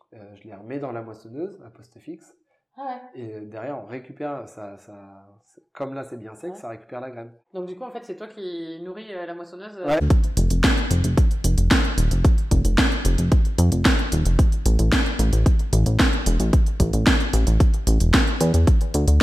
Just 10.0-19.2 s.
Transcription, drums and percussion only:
10.10 kick loud
10.10 closed hi-hat soft
10.24 closed hi-hat soft
10.37 closed hi-hat medium
10.50 closed hi-hat soft
10.64 kick loud
10.64 snare loud
10.64 closed hi-hat soft
10.77 closed hi-hat soft
10.91 closed hi-hat medium
11.04 closed hi-hat medium
11.17 kick loud
11.17 closed hi-hat soft
11.31 closed hi-hat soft
11.44 closed hi-hat medium
11.58 closed hi-hat soft
11.71 kick loud
11.71 snare loud
11.71 closed hi-hat medium
11.84 closed hi-hat soft
11.98 closed hi-hat medium
12.11 closed hi-hat soft
12.25 kick loud
12.25 closed hi-hat soft
12.38 closed hi-hat soft
12.51 kick medium
12.51 closed hi-hat medium
12.65 closed hi-hat soft
12.78 kick loud
12.78 snare loud
12.78 closed hi-hat soft
12.92 closed hi-hat soft
13.05 closed hi-hat medium
13.18 closed hi-hat soft
13.32 kick loud
13.32 closed hi-hat soft
13.45 closed hi-hat soft
13.58 closed hi-hat medium
13.72 closed hi-hat soft
13.85 kick loud
13.85 snare loud
13.85 closed hi-hat soft
13.99 closed hi-hat soft
14.12 closed hi-hat medium
14.25 closed hi-hat soft
14.39 kick loud
14.39 closed hi-hat soft
14.52 closed hi-hat soft
14.66 closed hi-hat medium
14.79 closed hi-hat soft
14.92 kick loud
14.92 snare loud
14.92 closed hi-hat soft
15.06 closed hi-hat soft
15.19 closed hi-hat medium
15.33 closed hi-hat soft
15.46 kick loud
15.46 closed hi-hat soft
15.59 closed hi-hat soft
15.73 closed hi-hat medium
15.86 closed hi-hat soft
16.00 kick loud
16.00 snare loud
16.00 closed hi-hat soft
16.13 closed hi-hat soft
16.26 closed hi-hat medium
16.40 closed hi-hat soft
16.53 kick loud
16.53 closed hi-hat soft
16.66 closed hi-hat soft
16.80 kick medium
16.80 closed hi-hat medium
16.93 closed hi-hat soft
17.07 kick loud
17.07 snare loud
17.07 closed hi-hat medium
17.20 closed hi-hat soft
17.33 closed hi-hat medium
17.47 closed hi-hat medium
17.60 kick loud
17.60 closed hi-hat medium
17.74 closed hi-hat soft
17.87 closed hi-hat medium
18.00 closed hi-hat soft
18.14 kick loud
18.14 snare loud
18.14 closed hi-hat medium
18.27 closed hi-hat soft
18.41 closed hi-hat loud
18.54 closed hi-hat medium
18.67 kick loud
18.67 closed hi-hat medium
18.81 closed hi-hat soft
18.94 closed hi-hat medium
19.08 closed hi-hat medium

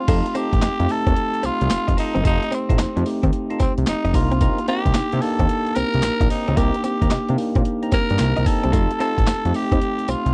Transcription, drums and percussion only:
0.08 kick loud
0.08 closed hi-hat medium
0.08 crash medium
0.08 tambourine medium
0.26 closed hi-hat medium
0.35 closed hi-hat medium
0.35 tambourine medium
0.53 kick medium
0.53 closed hi-hat medium
0.62 snare loud
0.62 clap medium
0.62 closed hi-hat medium
0.62 tambourine medium
0.80 closed hi-hat medium
0.89 open hi-hat medium
0.89 tambourine medium
1.07 kick loud
1.07 closed hi-hat soft
1.16 closed hi-hat medium
1.34 closed hi-hat soft
1.43 closed hi-hat medium
1.43 tambourine medium
1.61 closed hi-hat medium
1.70 snare loud
1.70 clap medium
1.70 closed hi-hat medium
1.70 tambourine loud
1.88 kick loud
1.88 closed hi-hat medium
1.98 open hi-hat medium
1.98 tambourine medium
2.16 closed hi-hat medium
2.25 kick loud
2.25 closed hi-hat medium
2.25 tambourine medium
2.43 closed hi-hat medium
2.52 closed hi-hat medium
2.52 tambourine medium
2.70 kick loud
2.70 closed hi-hat medium
2.79 snare loud
2.79 clap medium
2.79 closed hi-hat medium
2.79 tambourine loud
2.97 closed hi-hat medium
3.06 open hi-hat medium
3.06 tambourine medium
3.23 kick medium
3.23 closed hi-hat soft
3.33 closed hi-hat medium
3.50 closed hi-hat soft
3.60 kick medium
3.60 closed hi-hat medium
3.60 tambourine medium
3.78 closed hi-hat medium
3.87 snare loud
3.87 clap medium
3.87 closed hi-hat medium
3.87 tambourine loud
4.05 closed hi-hat medium
4.14 kick medium
4.14 open hi-hat medium
4.14 tambourine medium
4.32 closed hi-hat medium
4.41 kick loud
4.41 closed hi-hat medium
4.41 tambourine medium
4.58 closed hi-hat medium
4.68 closed hi-hat medium
4.68 tambourine medium
4.86 kick medium
4.86 closed hi-hat medium
4.94 snare loud
4.94 clap medium
4.94 closed hi-hat medium
4.94 tambourine medium
5.12 closed hi-hat medium
5.22 open hi-hat medium
5.22 tambourine medium
5.39 kick medium
5.39 closed hi-hat medium
5.49 closed hi-hat medium
5.67 closed hi-hat soft
5.75 closed hi-hat medium
5.75 tambourine medium
5.94 closed hi-hat medium
6.03 snare loud
6.03 clap medium
6.03 closed hi-hat medium
6.03 tambourine loud
6.21 kick loud
6.21 closed hi-hat medium
6.30 open hi-hat medium
6.30 tambourine medium
6.48 closed hi-hat medium
6.57 kick loud
6.57 closed hi-hat medium
6.57 tambourine medium
6.74 closed hi-hat medium
6.84 closed hi-hat medium
6.84 tambourine medium
7.02 kick medium
7.02 closed hi-hat medium
7.11 snare loud
7.11 clap medium
7.11 closed hi-hat medium
7.11 tambourine medium
7.29 closed hi-hat medium
7.38 open hi-hat medium
7.38 tambourine medium
7.55 kick medium
7.55 closed hi-hat soft
7.65 closed hi-hat medium
7.83 closed hi-hat soft
7.92 kick loud
7.92 snare medium
7.92 closed hi-hat medium
7.92 tambourine medium
8.10 closed hi-hat medium
8.19 snare loud
8.19 clap medium
8.19 closed hi-hat medium
8.19 tambourine loud
8.37 closed hi-hat medium
8.46 kick medium
8.46 open hi-hat medium
8.46 tambourine medium
8.64 closed hi-hat medium
8.73 kick loud
8.73 closed hi-hat medium
8.73 tambourine medium
8.91 closed hi-hat medium
9.00 closed hi-hat medium
9.00 tambourine medium
9.18 kick loud
9.18 closed hi-hat soft
9.27 snare loud
9.27 clap medium
9.27 closed hi-hat medium
9.27 tambourine loud
9.45 closed hi-hat medium
9.54 open hi-hat medium
9.54 tambourine medium
9.72 kick medium
9.72 closed hi-hat soft
9.81 closed hi-hat medium
9.99 closed hi-hat medium
10.08 closed hi-hat medium
10.08 tambourine medium
10.26 closed hi-hat medium

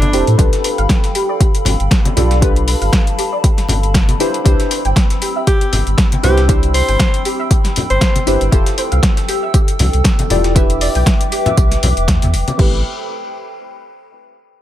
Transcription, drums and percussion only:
0.02 closed hi-hat medium
0.02 closed hi-hat soft
0.02 high conga loud
0.13 open hi-hat loud
0.13 tambourine medium
0.27 closed hi-hat soft
0.39 kick loud
0.39 closed hi-hat medium
0.39 tambourine medium
0.53 snare soft
0.53 closed hi-hat medium
0.64 open hi-hat loud
0.64 tambourine medium
0.78 closed hi-hat soft
0.89 kick loud
0.89 snare loud
0.89 closed hi-hat medium
0.89 tambourine medium
1.04 snare soft
1.04 closed hi-hat soft
1.15 open hi-hat loud
1.15 tambourine medium
1.40 kick loud
1.40 closed hi-hat medium
1.40 tambourine medium
1.55 closed hi-hat medium
1.65 snare medium
1.65 open hi-hat loud
1.65 tambourine medium
1.65 low conga loud
1.80 closed hi-hat soft
1.91 kick loud
1.91 snare loud
1.91 closed hi-hat medium
1.91 tambourine medium
2.05 closed hi-hat medium
2.05 high conga medium
2.17 open hi-hat loud
2.17 tambourine medium
2.17 low conga loud
2.31 snare medium
2.31 closed hi-hat soft
2.42 kick loud
2.42 closed hi-hat medium
2.42 tambourine medium
2.56 closed hi-hat soft
2.68 open hi-hat loud
2.68 open hi-hat medium
2.82 closed hi-hat soft
2.93 kick loud
2.93 snare loud
2.93 closed hi-hat medium
2.93 tambourine medium
3.07 closed hi-hat soft
3.19 open hi-hat loud
3.19 tambourine medium
3.44 kick loud
3.44 closed hi-hat medium
3.44 tambourine medium
3.58 snare soft
3.58 closed hi-hat medium
3.69 open hi-hat loud
3.69 tambourine medium
3.69 low conga medium
3.83 closed hi-hat soft
3.94 kick loud
3.94 snare loud
3.94 closed hi-hat medium
3.94 tambourine medium
4.09 closed hi-hat medium
4.09 closed hi-hat soft
4.09 high conga medium
4.20 open hi-hat loud
4.20 tambourine medium
4.34 closed hi-hat soft
4.46 kick loud
4.46 closed hi-hat medium
4.46 tambourine medium
4.60 snare soft
4.60 closed hi-hat medium
4.71 open hi-hat loud
4.71 tambourine medium
4.85 closed hi-hat soft
4.96 kick loud
4.96 snare loud
4.96 closed hi-hat medium
4.96 tambourine medium
5.10 snare soft
5.10 closed hi-hat soft
5.22 open hi-hat loud
5.22 tambourine medium
5.47 kick loud
5.47 closed hi-hat medium
5.47 tambourine medium
5.61 closed hi-hat medium
5.73 snare medium
5.73 open hi-hat loud
5.73 tambourine medium
5.73 low conga medium
5.87 closed hi-hat soft
5.98 kick loud
5.98 snare loud
5.98 closed hi-hat medium
5.98 tambourine medium
6.12 closed hi-hat medium
6.12 high conga medium
6.24 open hi-hat loud
6.24 tambourine medium
6.24 low conga medium
6.38 snare medium
6.38 closed hi-hat soft
6.49 kick loud
6.49 closed hi-hat medium
6.49 tambourine loud
6.63 closed hi-hat medium
6.74 open hi-hat loud
6.74 open hi-hat medium
6.89 closed hi-hat soft
6.99 kick loud
6.99 snare loud
6.99 closed hi-hat medium
6.99 tambourine medium
7.14 closed hi-hat soft
7.14 closed hi-hat medium
7.25 open hi-hat loud
7.25 tambourine medium
7.51 kick loud
7.51 closed hi-hat medium
7.51 tambourine medium
7.64 snare soft
7.64 closed hi-hat medium
7.76 open hi-hat loud
7.76 tambourine medium
7.76 low conga medium
7.90 closed hi-hat soft
8.01 kick loud
8.01 snare loud
8.01 closed hi-hat medium
8.01 tambourine medium
8.16 closed hi-hat soft
8.16 closed hi-hat medium
8.16 high conga medium
8.27 open hi-hat loud
8.27 tambourine medium
8.41 closed hi-hat soft
8.52 kick loud
8.52 closed hi-hat medium
8.52 tambourine medium
8.66 snare soft
8.66 closed hi-hat medium
8.78 open hi-hat loud
8.78 tambourine medium
8.92 closed hi-hat soft
9.03 kick loud
9.03 snare loud
9.03 closed hi-hat medium
9.03 tambourine medium
9.17 snare medium
9.17 closed hi-hat medium
9.28 open hi-hat loud
9.28 tambourine medium
9.54 kick loud
9.54 closed hi-hat medium
9.54 tambourine medium
9.68 closed hi-hat medium
9.79 snare medium
9.79 open hi-hat loud
9.79 tambourine medium
9.79 low conga medium
9.93 closed hi-hat soft
10.04 kick loud
10.04 snare loud
10.04 closed hi-hat medium
10.04 tambourine medium
10.19 closed hi-hat medium
10.19 high conga loud
10.30 open hi-hat loud
10.30 tambourine medium
10.30 low conga medium
10.44 snare medium
10.44 closed hi-hat soft
10.56 kick loud
10.56 closed hi-hat medium
10.56 tambourine loud
10.70 closed hi-hat medium
10.81 open hi-hat loud
10.81 open hi-hat medium
10.95 closed hi-hat soft
11.06 kick loud
11.06 snare loud
11.06 closed hi-hat medium
11.06 tambourine medium
11.21 closed hi-hat medium
11.21 closed hi-hat soft
11.32 open hi-hat loud
11.32 tambourine medium
11.46 closed hi-hat soft
11.46 low conga medium
11.57 kick loud
11.57 closed hi-hat medium
11.57 tambourine medium
11.71 snare soft
11.71 closed hi-hat medium
11.83 open hi-hat loud
11.83 tambourine medium
11.83 low conga medium
11.97 closed hi-hat soft
12.08 kick loud
12.08 snare loud
12.08 closed hi-hat medium
12.08 tambourine medium
12.22 closed hi-hat soft
12.22 closed hi-hat medium
12.22 high conga medium
12.34 open hi-hat loud
12.34 tambourine medium
12.48 closed hi-hat soft
12.48 high conga medium
12.59 kick loud
12.59 crash medium

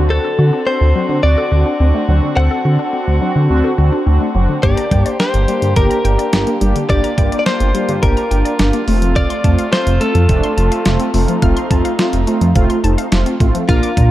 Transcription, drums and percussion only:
4.63 kick loud
4.63 closed hi-hat medium
4.77 closed hi-hat medium
4.91 kick medium
4.91 closed hi-hat medium
5.06 closed hi-hat medium
5.20 snare loud
5.20 closed hi-hat medium
5.34 closed hi-hat medium
5.48 closed hi-hat medium
5.62 closed hi-hat soft
5.76 kick loud
5.76 closed hi-hat medium
5.91 closed hi-hat soft
6.05 closed hi-hat medium
6.19 closed hi-hat medium
6.33 snare loud
6.33 closed hi-hat medium
6.47 closed hi-hat soft
6.61 closed hi-hat medium
6.76 closed hi-hat medium
6.90 kick loud
6.90 closed hi-hat medium
7.04 closed hi-hat medium
7.18 kick medium
7.18 closed hi-hat medium
7.32 closed hi-hat medium
7.46 snare loud
7.46 closed hi-hat medium
7.60 closed hi-hat medium
7.75 closed hi-hat medium
7.89 closed hi-hat soft
8.03 kick medium
8.03 closed hi-hat medium
8.17 closed hi-hat soft
8.31 closed hi-hat medium
8.46 closed hi-hat medium
8.59 snare loud
8.59 closed hi-hat medium
8.73 closed hi-hat medium
8.88 open hi-hat medium
9.02 closed hi-hat medium
9.16 kick loud
9.16 closed hi-hat medium
9.30 closed hi-hat medium
9.44 kick medium
9.44 closed hi-hat medium
9.59 closed hi-hat medium
9.72 snare loud
9.72 closed hi-hat medium
9.87 closed hi-hat medium
10.01 closed hi-hat medium
10.15 closed hi-hat soft
10.29 kick medium
10.29 closed hi-hat medium
10.43 closed hi-hat soft
10.58 closed hi-hat medium
10.72 closed hi-hat medium
10.85 snare loud
10.85 closed hi-hat medium
11.00 closed hi-hat medium
11.14 open hi-hat medium
11.28 closed hi-hat medium
11.42 kick loud
11.42 closed hi-hat medium
11.57 closed hi-hat medium
11.71 kick medium
11.71 closed hi-hat medium
11.85 closed hi-hat medium
11.99 snare loud
11.99 closed hi-hat medium
12.13 closed hi-hat medium
12.27 closed hi-hat medium
12.41 closed hi-hat soft
12.55 kick loud
12.55 closed hi-hat medium
12.70 closed hi-hat medium
12.84 closed hi-hat medium
12.98 closed hi-hat medium
13.12 snare loud
13.12 closed hi-hat medium
13.26 closed hi-hat soft
13.40 kick medium
13.40 closed hi-hat medium
13.55 closed hi-hat medium
13.69 kick loud
13.69 closed hi-hat medium
13.83 closed hi-hat medium
13.97 kick medium
13.97 closed hi-hat medium

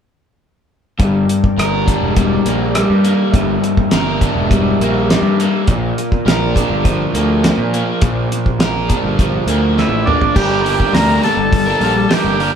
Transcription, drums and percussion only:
1.00 kick loud
1.00 closed hi-hat medium
1.29 closed hi-hat medium
1.44 kick medium
1.59 cross-stick medium
1.59 closed hi-hat medium
1.88 kick medium
1.88 closed hi-hat medium
2.17 kick medium
2.17 closed hi-hat medium
2.46 closed hi-hat soft
2.75 cross-stick medium
2.75 closed hi-hat medium
3.05 closed hi-hat medium
3.34 kick loud
3.34 closed hi-hat medium
3.64 closed hi-hat medium
3.77 kick medium
3.91 snare medium
3.91 closed hi-hat medium
4.21 kick medium
4.21 closed hi-hat medium
4.51 kick medium
4.51 closed hi-hat medium
4.81 closed hi-hat soft
5.10 snare medium
5.10 closed hi-hat medium
5.40 closed hi-hat soft
5.67 kick loud
5.67 closed hi-hat medium
5.98 closed hi-hat medium
6.12 kick medium
6.28 snare loud
6.28 closed hi-hat medium
6.56 kick medium
6.56 closed hi-hat medium
6.85 kick medium
6.85 closed hi-hat medium
7.15 closed hi-hat soft
7.44 snare medium
7.44 closed hi-hat medium
7.74 closed hi-hat soft
8.02 kick loud
8.02 closed hi-hat medium
8.32 closed hi-hat medium
8.46 kick medium
8.60 snare medium
8.60 closed hi-hat medium
8.90 kick medium
8.90 closed hi-hat medium
9.19 kick medium
9.19 closed hi-hat medium
9.48 closed hi-hat medium
9.78 snare soft
10.07 mid tom medium
10.21 floor tom medium
10.36 kick loud
10.36 crash medium
10.66 open hi-hat soft
10.80 kick medium
10.94 snare medium
10.94 open hi-hat medium
11.23 snare soft
11.23 open hi-hat soft
11.53 kick medium
11.53 open hi-hat medium
11.81 open hi-hat soft
12.11 snare medium
12.11 open hi-hat medium
12.40 open hi-hat soft

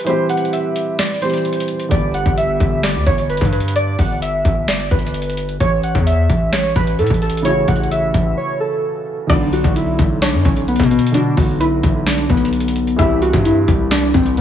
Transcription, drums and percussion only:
0.07 closed hi-hat medium
0.29 closed hi-hat medium
0.29 open hi-hat medium
0.37 closed hi-hat soft
0.45 closed hi-hat soft
0.53 closed hi-hat medium
0.76 closed hi-hat medium
0.99 snare loud
0.99 clap medium
0.99 closed hi-hat medium
1.07 closed hi-hat medium
1.14 closed hi-hat medium
1.22 closed hi-hat medium
1.30 closed hi-hat medium
1.33 closed hi-hat medium
1.37 closed hi-hat soft
1.45 closed hi-hat medium
1.53 closed hi-hat medium
1.60 closed hi-hat medium
1.68 closed hi-hat medium
1.79 closed hi-hat medium
1.91 kick loud
1.91 closed hi-hat medium
2.14 closed hi-hat medium
2.26 kick medium
2.26 closed hi-hat medium
2.38 closed hi-hat medium
2.60 kick loud
2.60 closed hi-hat medium
2.83 snare loud
2.83 clap medium
2.83 closed hi-hat medium
3.06 kick loud
3.06 closed hi-hat medium
3.18 closed hi-hat medium
3.30 closed hi-hat medium
3.37 kick loud
3.37 closed hi-hat medium
3.45 closed hi-hat medium
3.53 closed hi-hat medium
3.60 closed hi-hat medium
3.68 closed hi-hat medium
3.76 closed hi-hat medium
3.99 kick loud
3.99 open hi-hat medium
4.22 closed hi-hat medium
4.45 kick loud
4.45 closed hi-hat medium
4.68 snare loud
4.68 clap medium
4.68 closed hi-hat medium
4.80 closed hi-hat medium
4.91 kick loud
4.91 closed hi-hat soft
4.99 closed hi-hat medium
5.07 closed hi-hat medium
5.14 closed hi-hat medium
5.22 closed hi-hat medium
5.30 closed hi-hat medium
5.37 closed hi-hat medium
5.49 closed hi-hat soft
5.60 kick loud
5.60 closed hi-hat medium
5.83 closed hi-hat medium
5.95 kick medium
5.95 closed hi-hat medium
6.07 closed hi-hat medium
6.30 kick loud
6.30 closed hi-hat medium
6.53 snare loud
6.53 clap medium
6.53 closed hi-hat medium
6.76 kick loud
6.76 closed hi-hat medium
6.87 closed hi-hat medium
6.99 closed hi-hat medium
7.07 kick loud
7.07 closed hi-hat medium
7.14 closed hi-hat medium
7.22 closed hi-hat medium
7.30 closed hi-hat medium
7.37 closed hi-hat medium
7.45 closed hi-hat medium
7.68 kick loud
7.68 closed hi-hat medium
7.68 open hi-hat medium
7.76 closed hi-hat medium
7.83 closed hi-hat soft
7.91 closed hi-hat medium
8.14 kick loud
8.14 closed hi-hat medium
9.30 kick loud
9.30 closed hi-hat medium
9.30 crash loud
9.53 closed hi-hat medium
9.64 kick medium
9.64 closed hi-hat medium
9.76 closed hi-hat medium
9.99 kick loud
9.99 closed hi-hat medium
10.22 snare loud
10.22 clap medium
10.22 closed hi-hat medium
10.45 kick loud
10.45 closed hi-hat medium
10.56 closed hi-hat medium
10.68 closed hi-hat medium
10.76 kick loud
10.76 closed hi-hat medium
10.83 closed hi-hat medium
10.91 closed hi-hat medium
10.99 closed hi-hat medium
11.07 closed hi-hat medium
11.14 closed hi-hat medium
11.37 kick loud
11.37 open hi-hat medium
11.61 closed hi-hat medium
11.83 kick loud
11.83 closed hi-hat medium
12.06 snare loud
12.06 clap medium
12.06 closed hi-hat medium
12.18 closed hi-hat medium
12.30 kick loud
12.30 closed hi-hat soft
12.37 closed hi-hat medium
12.45 closed hi-hat medium
12.53 closed hi-hat medium
12.60 closed hi-hat medium
12.68 closed hi-hat medium
12.76 closed hi-hat medium
12.87 closed hi-hat soft
12.99 kick loud
12.99 closed hi-hat medium
13.22 closed hi-hat medium
13.33 kick medium
13.33 closed hi-hat medium
13.45 closed hi-hat medium
13.68 kick loud
13.68 closed hi-hat medium
13.91 snare loud
13.91 clap medium
13.91 closed hi-hat medium
14.14 kick loud
14.14 closed hi-hat medium
14.26 closed hi-hat medium
14.37 closed hi-hat medium

